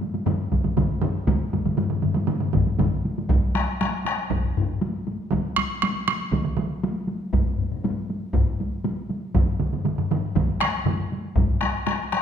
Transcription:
0.01 taiko high medium
0.14 taiko high medium
0.26 taiko low-mid loud
0.26 taiko mid medium
0.26 taiko high medium
0.52 taiko medium
0.52 taiko low-mid medium
0.52 taiko mid medium
0.52 taiko high medium
0.64 taiko low-mid medium
0.64 taiko mid medium
0.64 taiko high soft
0.77 taiko medium
0.77 taiko low-mid loud
0.77 taiko mid medium
0.77 taiko high medium
1.02 taiko low-mid medium
1.02 taiko mid loud
1.02 taiko high medium
1.27 taiko loud
1.27 taiko low-mid medium
1.27 taiko mid medium
1.27 taiko high medium
1.53 taiko low-mid medium
1.53 taiko mid medium
1.53 taiko high medium
1.66 taiko low-mid medium
1.66 taiko mid medium
1.66 taiko high medium
1.77 taiko low-mid medium
1.77 taiko mid medium
1.77 taiko high medium
1.90 taiko low-mid medium
1.90 taiko mid medium
2.02 taiko low-mid medium
2.02 taiko mid medium
2.02 taiko high medium
2.14 taiko low-mid medium
2.14 taiko mid medium
2.14 taiko high medium
2.27 taiko low-mid medium
2.27 taiko mid medium
2.27 taiko high medium
2.40 taiko low-mid medium
2.40 taiko mid medium
2.53 taiko medium
2.53 taiko low-mid medium
2.53 taiko mid medium
2.53 taiko high medium
2.66 taiko high soft
2.79 taiko medium
2.79 taiko low-mid medium
2.79 taiko mid loud
2.79 taiko high medium
3.05 taiko high medium
3.18 taiko high medium
3.29 taiko loud
3.29 taiko low-mid medium
3.29 taiko high medium
3.43 taiko high soft
3.55 taiko rim medium
3.55 taiko high medium
3.68 taiko high soft
3.81 taiko rim medium
3.81 taiko high medium
3.93 taiko high soft
4.06 taiko rim medium
4.06 taiko high soft
4.18 taiko high soft
4.30 taiko loud
4.30 taiko low-mid medium
4.30 taiko high medium
4.44 taiko low-mid medium
4.57 taiko low-mid loud
4.69 taiko high soft
4.81 taiko high medium
5.07 taiko high medium
5.20 taiko high soft
5.31 taiko medium
5.31 taiko mid medium
5.31 taiko high medium
5.45 taiko high soft
5.56 taiko rim medium
5.56 taiko high medium
5.70 taiko high soft
5.82 taiko rim medium
5.82 taiko high medium
5.96 taiko high soft
6.08 taiko rim medium
6.08 taiko high medium
6.21 taiko high soft
6.32 taiko medium
6.32 taiko mid medium
6.32 taiko high medium
6.45 taiko mid medium
6.57 taiko mid medium
6.57 taiko high medium
6.71 taiko high soft
6.83 taiko high medium
6.96 taiko high soft
7.08 taiko high medium
7.20 taiko high soft
7.33 taiko medium
7.33 taiko low-mid medium
7.33 taiko high medium
7.46 taiko low-mid medium
7.46 taiko high soft
7.58 taiko low-mid medium
7.71 taiko low-mid medium
7.71 taiko high soft
7.84 taiko low-mid medium
7.84 taiko high medium
7.96 taiko high soft
8.10 taiko high soft
8.23 taiko high soft
8.33 taiko medium
8.33 taiko low-mid medium
8.33 taiko high medium
8.60 taiko high medium
8.84 taiko high medium
8.97 taiko high soft
9.09 taiko high soft
9.22 taiko high soft
9.34 taiko medium
9.34 taiko low-mid medium
9.34 taiko mid medium
9.34 taiko high medium
9.48 taiko high soft
9.60 taiko low-mid medium
9.60 taiko mid medium
9.60 taiko high medium
9.72 taiko low-mid medium
9.72 taiko mid medium
9.72 taiko high soft
9.85 taiko low-mid medium
9.85 taiko mid medium
9.85 taiko high medium
9.98 taiko low-mid medium
9.98 taiko mid medium
9.98 taiko high soft
10.11 taiko low-mid medium
10.11 taiko mid medium
10.11 taiko high soft
10.23 taiko high soft
10.35 taiko medium
10.35 taiko low-mid medium
10.35 taiko mid medium
10.35 taiko high medium
10.48 taiko high soft
10.60 taiko rim medium
10.60 taiko high soft
10.74 taiko high soft
10.85 taiko low-mid medium
10.85 taiko mid loud
10.85 taiko high medium
11.00 taiko high soft
11.12 taiko high soft
11.25 taiko high soft
11.36 taiko medium
11.36 taiko low-mid medium
11.36 taiko high medium
11.50 taiko high soft
11.61 taiko rim medium
11.61 taiko high soft
11.75 taiko high soft
11.86 taiko rim medium
11.86 taiko high medium
12.00 taiko high soft
12.12 taiko rim medium
12.12 taiko high soft

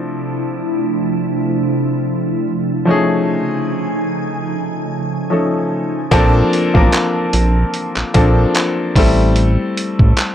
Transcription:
0.00 2.84 C3 medium
0.00 2.42 F3 medium
0.00 6.08 F3 medium
0.00 6.08 A3 medium
0.00 2.43 C4 medium
0.00 2.43 D4 medium
0.00 2.84 D4 medium
0.00 2.44 E4 medium
0.00 2.84 E4 medium
0.00 2.45 A4 medium
2.85 6.09 C#3 medium
2.85 5.26 F3 medium
2.85 5.26 A3 medium
2.85 5.27 C#4 medium
2.85 6.09 D#4 medium
2.85 5.27 D#4 medium
2.85 6.09 G#5 medium
2.90 5.28 G#4 medium
5.30 6.10 F3 medium
5.30 6.12 A3 soft
5.30 6.12 C#4 soft
5.30 6.12 D#4 medium
5.30 6.12 A4 medium
6.11 6.43 A#1 loud
6.11 6.60 F3 loud
6.11 6.60 A#3 loud
6.11 6.60 C4 loud
6.11 6.61 D4 loud
6.11 6.61 A4 loud
6.11 kick loud
6.11 closed hi-hat medium
6.53 closed hi-hat medium
6.74 6.89 A1 medium
6.74 7.85 F3 medium
6.74 7.85 A#3 medium
6.74 7.85 C4 medium
6.74 7.86 D4 medium
6.74 7.86 A#4 medium
6.74 kick medium
6.92 clap loud
6.92 closed hi-hat medium
7.33 7.65 A#1 medium
7.33 closed hi-hat medium
7.74 closed hi-hat medium
7.97 8.04 A#1 soft
7.97 clap medium
8.14 8.46 A#1 medium
8.14 8.95 F3 medium
8.14 8.96 A#3 medium
8.14 8.95 C4 medium
8.14 8.96 D4 medium
8.14 8.96 A4 loud
8.14 kick medium
8.14 closed hi-hat medium
8.55 clap loud
8.55 closed hi-hat medium
8.96 9.58 A1 loud
8.96 10.26 G3 medium
8.96 10.26 A3 medium
8.96 10.26 C4 medium
8.96 10.27 E4 medium
8.96 10.27 A4 loud
8.96 kick loud
8.96 open hi-hat medium
9.36 closed hi-hat medium
9.77 closed hi-hat medium
9.99 10.13 A1 loud
9.99 kick medium
10.17 clap loud
10.17 closed hi-hat medium

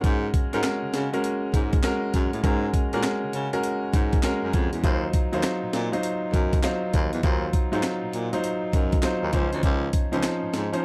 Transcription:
0.00 0.29 G#2 loud
0.00 0.34 G#3 medium
0.00 0.34 C#4 medium
0.00 0.34 F#4 medium
0.00 0.34 A#4 medium
0.00 kick loud
0.00 closed hi-hat medium
0.34 kick medium
0.34 closed hi-hat medium
0.53 0.62 G#2 medium
0.53 0.93 G#3 medium
0.53 0.93 C#4 medium
0.53 0.94 F#4 medium
0.53 0.94 A#4 loud
0.53 closed hi-hat medium
0.63 snare loud
0.63 clap medium
0.63 closed hi-hat medium
0.83 0.87 C#3 soft
0.94 1.10 C#3 medium
0.94 snare medium
0.94 closed hi-hat medium
1.13 1.67 G#3 medium
1.13 1.67 C#4 medium
1.13 1.67 F#4 medium
1.13 1.68 A#4 medium
1.13 closed hi-hat soft
1.24 closed hi-hat medium
1.54 1.79 G#2 medium
1.54 kick medium
1.54 closed hi-hat medium
1.73 kick loud
1.73 closed hi-hat soft
1.83 2.32 G#3 medium
1.83 2.32 C#4 medium
1.83 2.32 F#4 medium
1.83 2.33 A#4 loud
1.83 snare loud
1.83 clap medium
1.83 closed hi-hat medium
2.14 2.30 F#2 loud
2.14 kick medium
2.14 closed hi-hat medium
2.33 2.42 A2 medium
2.33 closed hi-hat soft
2.43 2.69 G#2 loud
2.43 2.78 G#3 medium
2.43 2.78 C#4 medium
2.43 2.78 F#4 medium
2.43 2.78 A#4 medium
2.43 kick loud
2.43 closed hi-hat medium
2.74 kick medium
2.74 closed hi-hat medium
2.93 3.02 A#2 medium
2.93 3.33 G#3 medium
2.93 3.33 C#4 medium
2.93 3.34 F#4 medium
2.93 3.34 A#4 medium
2.93 closed hi-hat soft
3.03 snare loud
3.03 clap medium
3.03 closed hi-hat medium
3.24 3.28 C#3 soft
3.33 3.50 C#3 medium
3.33 closed hi-hat medium
3.53 4.07 G#3 medium
3.53 4.07 C#4 medium
3.53 4.07 F#4 medium
3.53 4.07 A#4 loud
3.53 closed hi-hat soft
3.63 closed hi-hat medium
3.93 4.19 G#2 medium
3.93 kick loud
3.93 closed hi-hat medium
4.13 kick medium
4.13 closed hi-hat soft
4.23 4.72 G#3 medium
4.23 4.72 C#4 medium
4.23 4.72 F#4 medium
4.23 4.73 A#4 medium
4.23 snare loud
4.23 clap medium
4.23 closed hi-hat medium
4.43 4.52 F#2 medium
4.53 4.70 F2 loud
4.53 kick medium
4.53 closed hi-hat medium
4.73 4.82 E2 medium
4.73 closed hi-hat soft
4.84 5.09 D#2 loud
4.84 5.18 F#3 medium
4.84 5.18 D#4 medium
4.84 5.18 F4 medium
4.84 5.18 C5 medium
4.84 kick loud
4.84 closed hi-hat medium
5.13 kick medium
5.13 closed hi-hat medium
5.32 5.42 D#2 medium
5.32 5.73 F#3 medium
5.32 5.73 D#4 medium
5.32 5.74 F4 medium
5.32 5.74 C5 medium
5.32 closed hi-hat soft
5.43 snare loud
5.43 clap medium
5.43 closed hi-hat medium
5.63 5.67 A#2 soft
5.73 5.90 A#2 medium
5.73 snare medium
5.73 closed hi-hat medium
5.92 6.47 F#3 medium
5.92 6.47 D#4 medium
5.92 6.47 F4 medium
5.92 6.47 C5 loud
5.92 closed hi-hat soft
6.03 closed hi-hat medium
6.34 6.59 F#2 medium
6.34 kick medium
6.34 closed hi-hat medium
6.53 kick medium
6.53 closed hi-hat medium
6.63 7.12 F#3 medium
6.63 7.12 D#4 medium
6.63 7.12 F4 medium
6.63 7.12 C5 medium
6.63 snare loud
6.63 clap medium
6.63 closed hi-hat medium
6.94 7.10 D#2 loud
6.94 kick medium
6.94 closed hi-hat medium
7.13 7.22 E2 medium
7.13 closed hi-hat soft
7.23 7.49 D#2 loud
7.23 7.58 F#3 medium
7.23 7.58 D#4 medium
7.23 7.58 F4 medium
7.23 7.58 C5 medium
7.23 kick loud
7.23 closed hi-hat medium
7.53 kick medium
7.53 closed hi-hat medium
7.72 7.82 G#2 medium
7.72 8.13 F#3 medium
7.72 8.13 D#4 medium
7.72 8.13 F4 medium
7.72 8.13 C5 medium
7.72 closed hi-hat medium
7.83 snare loud
7.83 clap medium
7.83 closed hi-hat medium
8.03 8.07 A#2 soft
8.13 8.30 A#2 medium
8.13 closed hi-hat medium
8.33 8.87 F#3 medium
8.33 8.87 D#4 medium
8.33 8.87 F4 medium
8.33 8.88 C5 loud
8.33 closed hi-hat medium
8.44 closed hi-hat medium
8.73 8.99 F#2 medium
8.73 kick medium
8.73 closed hi-hat medium
8.92 kick medium
8.92 closed hi-hat soft
9.02 9.33 F#3 medium
9.02 9.32 D#4 medium
9.02 9.34 F4 medium
9.02 9.33 C5 medium
9.02 snare loud
9.02 clap medium
9.02 closed hi-hat medium
9.23 9.32 D#2 medium
9.33 9.50 C#2 loud
9.33 9.93 F3 medium
9.33 9.93 C#4 medium
9.33 9.94 D#4 medium
9.33 9.94 C5 loud
9.33 kick medium
9.33 closed hi-hat medium
9.53 9.62 D2 medium
9.53 closed hi-hat soft
9.63 9.89 C#2 loud
9.63 kick loud
9.63 closed hi-hat medium
9.93 kick medium
9.93 closed hi-hat medium
10.12 10.22 C#2 medium
10.12 10.53 F3 medium
10.12 10.53 C#4 medium
10.12 10.53 D#4 medium
10.12 10.53 C5 medium
10.12 closed hi-hat soft
10.23 snare loud
10.23 clap medium
10.23 closed hi-hat medium
10.43 10.47 G#2 soft
10.54 10.70 G#2 medium
10.54 snare medium
10.54 closed hi-hat medium
10.72 10.85 F3 medium
10.72 10.85 C#4 medium
10.72 10.85 D#4 medium
10.72 10.85 C5 medium
10.72 closed hi-hat soft

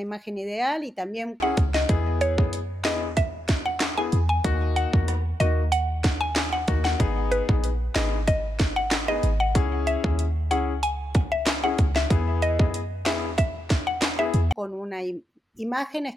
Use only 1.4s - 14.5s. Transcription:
1.40 1.53 C#2 medium
1.40 1.60 C#4 medium
1.40 1.60 E4 medium
1.40 1.61 G#4 medium
1.40 1.53 F#5 medium
1.57 1.84 C#2 medium
1.57 kick loud
1.57 closed hi-hat medium
1.74 1.85 D#5 medium
1.74 snare medium
1.89 2.40 E2 loud
1.89 2.34 B3 loud
1.89 2.34 E4 medium
1.89 2.34 G#4 loud
1.89 kick loud
1.89 closed hi-hat medium
2.21 2.33 C#5 medium
2.21 closed hi-hat medium
2.38 2.87 F#2 medium
2.38 2.56 B3 medium
2.38 2.56 E4 medium
2.38 2.56 G#4 medium
2.38 kick loud
2.53 closed hi-hat medium
2.85 4.09 E2 medium
2.85 3.04 B3 medium
2.85 3.05 E4 medium
2.85 3.05 G#4 medium
2.85 2.97 D#5 medium
2.85 snare loud
2.85 clap loud
2.85 closed hi-hat medium
3.17 3.29 E5 medium
3.17 kick medium
3.17 closed hi-hat medium
3.48 kick medium
3.48 snare medium
3.48 closed hi-hat medium
3.66 3.76 F#5 medium
3.80 cross-stick medium
3.80 snare loud
3.80 clap medium
3.80 closed hi-hat medium
3.97 4.16 B3 medium
3.97 4.16 E4 medium
3.97 4.16 G#4 medium
3.97 4.08 G#5 medium
4.12 4.40 E2 medium
4.12 closed hi-hat medium
4.29 4.40 G#5 medium
4.44 4.86 D#2 loud
4.44 4.89 A#3 medium
4.44 4.89 D#4 medium
4.44 4.90 F#4 loud
4.44 kick loud
4.44 closed hi-hat medium
4.76 4.88 F#5 medium
4.76 closed hi-hat medium
4.93 5.33 E2 medium
4.93 5.11 A#3 medium
4.93 5.12 D#4 medium
4.93 5.12 F#4 medium
4.93 kick loud
5.08 cross-stick medium
5.08 closed hi-hat medium
5.40 6.64 D#2 loud
5.40 5.60 A#3 medium
5.40 5.60 D#4 medium
5.40 5.60 F#4 medium
5.40 5.52 D#5 medium
5.40 closed hi-hat medium
5.72 5.84 F#5 medium
5.72 closed hi-hat medium
6.04 kick medium
6.04 snare medium
6.04 closed hi-hat medium
6.21 6.31 G#5 medium
6.36 snare loud
6.36 clap medium
6.36 closed hi-hat medium
6.53 6.63 F#5 medium
6.68 6.95 D#2 medium
6.68 6.97 A#3 medium
6.68 6.98 D#4 medium
6.68 6.98 F#4 medium
6.68 kick medium
6.68 closed hi-hat medium
6.84 6.95 F#5 medium
6.84 snare medium
7.00 7.41 G#1 loud
7.00 7.44 B3 loud
7.00 7.45 D#4 medium
7.00 7.45 G#4 loud
7.00 kick loud
7.00 closed hi-hat medium
7.31 7.43 B4 medium
7.31 closed hi-hat medium
7.48 7.89 A#1 loud
7.48 7.67 B3 medium
7.48 7.67 D#4 medium
7.48 7.67 G#4 medium
7.48 kick loud
7.64 closed hi-hat medium
7.95 9.19 G#1 medium
7.95 8.15 B3 medium
7.95 8.15 D#4 medium
7.95 8.16 G#4 medium
7.95 8.07 D#5 medium
7.95 snare loud
7.95 clap loud
7.95 closed hi-hat medium
8.27 8.39 D#5 medium
8.27 kick medium
8.27 closed hi-hat medium
8.59 kick medium
8.59 snare medium
8.59 closed hi-hat medium
8.76 8.87 F#5 medium
8.91 cross-stick medium
8.91 snare loud
8.91 clap medium
8.91 closed hi-hat medium
9.08 9.26 B3 medium
9.08 9.26 D#4 medium
9.08 9.27 G#4 medium
9.08 9.19 D#5 medium
9.23 9.57 G#1 medium
9.23 closed hi-hat medium
9.40 9.51 F#5 medium
9.55 9.97 C#2 loud
9.55 10.00 C#4 medium
9.55 10.00 E4 medium
9.55 10.00 G#4 loud
9.55 kick loud
9.55 closed hi-hat medium
9.87 9.99 E5 medium
9.87 closed hi-hat medium
10.04 10.52 D#2 loud
10.04 10.22 C#4 medium
10.04 10.22 E4 medium
10.04 10.22 G#4 medium
10.04 kick loud
10.19 closed hi-hat medium
10.51 11.74 C#2 medium
10.51 10.70 C#4 medium
10.51 10.71 E4 medium
10.51 10.71 G#4 medium
10.51 10.63 F#5 medium
10.51 closed hi-hat medium
10.83 10.95 G#5 medium
10.83 closed hi-hat medium
11.15 kick medium
11.15 closed hi-hat medium
11.32 11.42 E5 medium
11.46 cross-stick medium
11.46 snare loud
11.46 clap medium
11.46 closed hi-hat medium
11.63 11.82 C#4 medium
11.63 11.82 E4 medium
11.63 11.82 G#4 medium
11.63 11.74 F#5 medium
11.78 12.06 C#2 medium
11.78 kick medium
11.78 closed hi-hat medium
11.96 12.06 E5 medium
11.96 snare medium
12.10 12.61 E2 loud
12.10 12.55 B3 loud
12.10 12.55 E4 medium
12.10 12.55 G#4 loud
12.10 kick loud
12.10 closed hi-hat medium
12.42 12.54 D#5 medium
12.42 closed hi-hat medium
12.59 13.08 F#2 medium
12.59 12.77 B3 medium
12.59 12.77 E4 medium
12.59 12.78 G#4 medium
12.59 kick loud
12.74 closed hi-hat medium
13.06 14.30 E2 medium
13.06 13.26 B3 medium
13.06 13.26 E4 medium
13.06 13.26 G#4 medium
13.06 13.18 E5 medium
13.06 snare loud
13.06 clap loud
13.06 closed hi-hat medium
13.38 13.50 E5 medium
13.38 kick medium
13.38 closed hi-hat medium
13.70 kick medium
13.70 snare medium
13.70 closed hi-hat medium
13.87 13.97 F#5 medium
14.02 cross-stick medium
14.02 snare loud
14.02 clap medium
14.02 closed hi-hat medium
14.19 14.37 B3 medium
14.19 14.37 E4 medium
14.19 14.37 G#4 medium
14.19 14.29 E5 medium
14.34 14.52 E2 loud
14.34 closed hi-hat medium

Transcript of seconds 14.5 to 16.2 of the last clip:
con unas imágenes